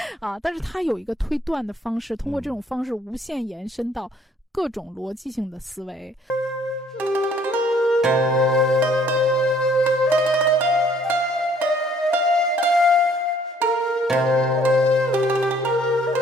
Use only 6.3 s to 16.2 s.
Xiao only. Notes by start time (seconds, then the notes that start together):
Already playing: C5
7.00 G4
7.52 A#4
8.05 C5
9.09 C5
10.10 D#5
10.60 F5
11.04 G5
11.10 F5
11.63 D#5
12.13 F5
12.64 F5
13.61 A#4
14.12 C5
14.17 A#4
14.25 C5
14.56 D#5
14.62 C5
15.13 G4
15.64 A#4
16.13 B4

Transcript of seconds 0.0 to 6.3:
啊，但是他有一个推断的方式，通过这种方式无限延伸到各种逻辑性的思维。